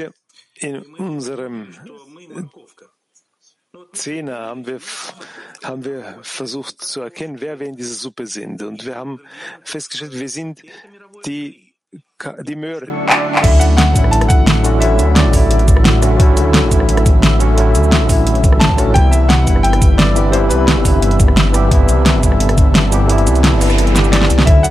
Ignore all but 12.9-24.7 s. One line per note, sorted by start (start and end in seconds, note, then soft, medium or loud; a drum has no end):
12.90 13.40 D3 medium
12.90 13.41 D3 medium
12.90 13.42 F#3 medium
12.90 13.44 A3 medium
12.90 13.45 C#4 medium
12.90 13.46 E4 medium
12.90 13.40 F#4 medium
12.90 13.40 E5 medium
12.90 13.40 C#6 medium
12.90 swell medium
13.08 13.44 D5 medium
13.08 clap loud
13.35 clap medium
13.41 13.94 D2 loud
13.41 13.92 D3 medium
13.41 13.93 F#3 medium
13.41 13.93 A3 medium
13.41 18.92 E4 medium
13.41 18.92 F#4 medium
13.41 13.61 E5 loud
13.41 24.43 E5 medium
13.41 kick loud
13.41 closed hi-hat loud
13.41 crash loud
13.45 13.94 C#4 medium
13.45 13.95 E4 loud
13.60 13.65 F#5 loud
13.60 closed hi-hat medium
13.60 shaker medium
13.77 14.10 F#5 loud
13.77 snare loud
13.77 closed hi-hat medium
13.93 15.01 A1 loud
13.93 14.44 D3 medium
13.93 14.45 F#3 medium
13.93 14.45 A3 medium
13.93 kick medium
13.93 closed hi-hat medium
13.93 shaker medium
13.97 14.46 C#4 medium
13.97 14.47 E4 medium
14.04 cross-stick soft
14.11 14.16 A5 loud
14.11 closed hi-hat medium
14.21 cross-stick medium
14.21 closed hi-hat soft
14.28 14.77 F#5 loud
14.28 kick loud
14.28 closed hi-hat medium
14.28 shaker medium
14.47 snare loud
14.47 closed hi-hat loud
14.63 14.78 D3 loud
14.63 14.79 F#3 medium
14.63 14.80 A3 medium
14.63 14.80 C#4 medium
14.63 14.80 F#4 loud
14.63 closed hi-hat medium
14.63 shaker medium
14.79 15.29 D3 loud
14.79 15.31 F#3 medium
14.79 15.31 A3 medium
14.79 15.13 E5 loud
14.79 closed hi-hat medium
14.83 15.32 C#4 medium
14.83 15.33 E4 loud
14.99 15.26 D2 medium
14.99 closed hi-hat medium
14.99 shaker medium
15.15 15.98 D5 medium
15.15 snare loud
15.15 closed hi-hat medium
15.25 15.33 A1 medium
15.31 16.38 A1 loud
15.31 15.82 D3 medium
15.31 15.82 F#3 medium
15.31 15.83 A3 medium
15.31 kick medium
15.31 open hi-hat medium
15.31 shaker medium
15.35 15.84 C#3 medium
15.35 15.84 E4 medium
15.51 closed hi-hat loud
15.59 closed hi-hat soft
15.68 kick loud
15.68 closed hi-hat medium
15.68 shaker medium
15.77 cross-stick medium
15.85 snare loud
15.85 closed hi-hat loud
16.01 16.15 D3 loud
16.01 16.17 F#3 medium
16.01 16.18 A3 medium
16.01 16.18 C#4 medium
16.01 16.18 F#4 loud
16.01 cross-stick soft
16.01 closed hi-hat medium
16.01 shaker medium
16.17 16.67 D3 medium
16.17 16.69 F#3 medium
16.17 16.69 A3 medium
16.17 kick loud
16.17 closed hi-hat medium
16.21 16.70 C#4 medium
16.21 16.71 E4 loud
16.37 16.64 D2 medium
16.37 closed hi-hat medium
16.37 shaker medium
16.54 snare loud
16.54 closed hi-hat medium
16.63 16.71 A1 medium
16.68 17.76 A1 loud
16.68 17.20 D3 medium
16.68 17.20 F#3 medium
16.68 17.21 A3 medium
16.68 kick medium
16.68 closed hi-hat medium
16.68 shaker medium
16.73 17.22 C#4 medium
16.73 17.22 E4 medium
16.80 cross-stick soft
16.89 closed hi-hat loud
16.97 cross-stick medium
16.97 closed hi-hat soft
17.06 kick loud
17.06 closed hi-hat medium
17.06 shaker medium
17.23 snare loud
17.23 closed hi-hat medium
17.39 17.54 D3 medium
17.39 17.55 F#3 medium
17.39 17.55 A3 medium
17.39 17.56 C#4 medium
17.39 17.56 F#4 loud
17.39 closed hi-hat medium
17.39 shaker medium
17.55 18.05 D3 medium
17.55 18.07 F#3 medium
17.55 18.07 A3 medium
17.55 closed hi-hat medium
17.59 18.08 C#4 medium
17.59 18.09 E4 loud
17.75 18.02 D2 medium
17.75 closed hi-hat medium
17.75 shaker medium
17.84 shaker soft
17.92 snare loud
17.92 closed hi-hat medium
18.01 18.08 A1 medium
18.06 18.78 A1 loud
18.06 18.57 D3 medium
18.06 18.58 F#3 medium
18.06 18.59 A3 medium
18.06 kick medium
18.06 open hi-hat medium
18.06 shaker medium
18.11 18.60 C#4 medium
18.11 18.60 E4 medium
18.27 closed hi-hat medium
18.35 closed hi-hat soft
18.44 kick loud
18.44 closed hi-hat medium
18.44 shaker medium
18.52 cross-stick soft
18.60 18.96 A5 loud
18.60 snare loud
18.60 closed hi-hat medium
18.70 kick medium
18.77 18.94 A1 medium
18.77 18.93 D3 medium
18.77 18.93 F#3 medium
18.77 18.93 A3 medium
18.77 18.94 C#4 medium
18.77 18.94 F#4 loud
18.77 cross-stick soft
18.77 closed hi-hat medium
18.77 shaker medium
18.92 19.46 C2 loud
18.92 19.43 C3 medium
18.92 19.44 E3 medium
18.92 19.45 G3 medium
18.92 21.69 B4 medium
18.92 19.13 G5 loud
18.92 kick loud
18.92 closed hi-hat medium
18.97 19.46 B3 medium
18.97 19.46 E4 loud
19.11 19.30 E5 loud
19.11 closed hi-hat medium
19.11 shaker medium
19.29 19.65 F#5 loud
19.29 snare loud
19.29 closed hi-hat medium
19.44 20.52 G1 loud
19.44 19.95 C3 medium
19.44 19.96 E3 medium
19.44 19.97 G3 medium
19.44 kick medium
19.44 closed hi-hat medium
19.44 shaker medium
19.49 19.98 B3 medium
19.49 19.98 E4 medium
19.56 cross-stick soft
19.63 19.96 G5 loud
19.63 closed hi-hat medium
19.73 cross-stick medium
19.73 closed hi-hat soft
19.82 kick loud
19.82 closed hi-hat medium
19.82 shaker medium
19.98 20.34 D5 medium
19.98 snare loud
19.98 closed hi-hat medium
20.15 20.29 C3 medium
20.15 20.31 E3 medium
20.15 20.31 G3 medium
20.15 20.32 B3 medium
20.15 20.32 G4 loud
20.15 closed hi-hat medium
20.15 shaker medium
20.31 20.81 C3 medium
20.31 20.82 E3 medium
20.31 20.83 G3 medium
20.31 20.37 C5 medium
20.31 closed hi-hat medium
20.35 20.84 B3 medium
20.35 20.85 E4 loud
20.49 20.78 C2 medium
20.49 21.15 B4 medium
20.49 closed hi-hat medium
20.49 shaker medium
20.68 snare loud
20.68 closed hi-hat medium
20.77 20.84 G1 medium
20.82 21.90 G1 loud
20.82 21.33 C3 medium
20.82 21.34 E3 medium
20.82 21.35 G3 medium
20.82 kick medium
20.82 open hi-hat medium
20.82 shaker medium
20.86 21.35 B3 medium
20.86 21.36 E4 medium
21.02 closed hi-hat medium
21.11 closed hi-hat soft
21.20 kick loud
21.20 closed hi-hat medium
21.20 shaker medium
21.28 cross-stick soft
21.37 snare loud
21.37 closed hi-hat medium
21.53 21.67 C3 medium
21.53 21.69 E3 medium
21.53 21.69 G3 medium
21.53 21.70 B3 medium
21.53 21.70 G4 loud
21.53 cross-stick soft
21.53 closed hi-hat medium
21.53 shaker medium
21.69 22.19 C3 loud
21.69 22.20 E3 medium
21.69 22.21 G3 medium
21.69 24.44 A4 medium
21.69 kick loud
21.69 closed hi-hat medium
21.73 22.22 B3 medium
21.73 22.22 E4 loud
21.89 22.16 C2 medium
21.89 closed hi-hat medium
21.89 shaker medium
22.06 snare loud
22.06 closed hi-hat medium
22.15 22.22 G1 medium
22.20 23.28 G1 loud
22.20 22.71 C3 medium
22.20 22.72 E3 medium
22.20 22.73 G3 medium
22.20 kick medium
22.20 closed hi-hat medium
22.20 shaker medium
22.25 22.74 B3 medium
22.25 22.74 E4 medium
22.32 cross-stick soft
22.40 closed hi-hat loud
22.49 cross-stick medium
22.49 closed hi-hat soft
22.58 kick loud
22.58 closed hi-hat medium
22.58 shaker medium
22.75 snare loud
22.75 closed hi-hat loud
22.91 23.05 C3 loud
22.91 23.07 E3 medium
22.91 23.07 G3 medium
22.91 23.08 B3 medium
22.91 23.08 G4 loud
22.91 closed hi-hat medium
22.91 shaker medium
23.06 23.57 C3 medium
23.06 23.58 E3 medium
23.06 23.59 G3 medium
23.06 closed hi-hat loud
23.06 noise sweep medium
23.11 23.60 B3 medium
23.11 23.60 E4 loud
23.18 closed hi-hat soft
23.27 23.54 C2 medium
23.27 closed hi-hat medium
23.27 shaker medium
23.35 closed hi-hat soft
23.35 shaker soft
23.44 snare loud
23.44 closed hi-hat medium
23.53 23.60 G1 medium
23.60 24.30 G1 loud
23.60 23.91 C3 medium
23.60 23.93 E3 medium
23.60 23.94 G3 medium
23.60 23.94 B3 medium
23.60 23.94 E4 medium
23.60 open hi-hat medium
23.60 shaker medium
23.70 cross-stick soft
23.70 shaker soft
23.78 closed hi-hat medium
23.87 closed hi-hat soft
23.93 24.44 C3 medium
23.93 24.44 E3 medium
23.93 24.45 G3 medium
23.93 snare medium
23.93 closed hi-hat medium
23.93 shaker medium
23.97 24.46 B3 medium
23.97 24.47 G4 medium
24.04 shaker soft
24.12 24.48 D5 medium
24.12 snare medium
24.12 closed hi-hat loud
24.21 snare medium
24.30 24.46 C2 medium
24.30 closed hi-hat medium
24.30 shaker medium
24.39 snare medium
24.44 24.71 D2 loud
24.44 24.71 D3 medium
24.44 24.71 F#3 medium
24.44 24.71 A3 medium
24.44 24.71 E4 medium
24.44 24.71 F#4 medium
24.44 24.64 E5 loud
24.44 24.71 E5 medium
24.44 kick loud
24.44 closed hi-hat medium
24.49 24.71 C#4 medium
24.49 24.71 E4 loud
24.63 24.71 F#5 loud
24.63 closed hi-hat medium
24.63 shaker medium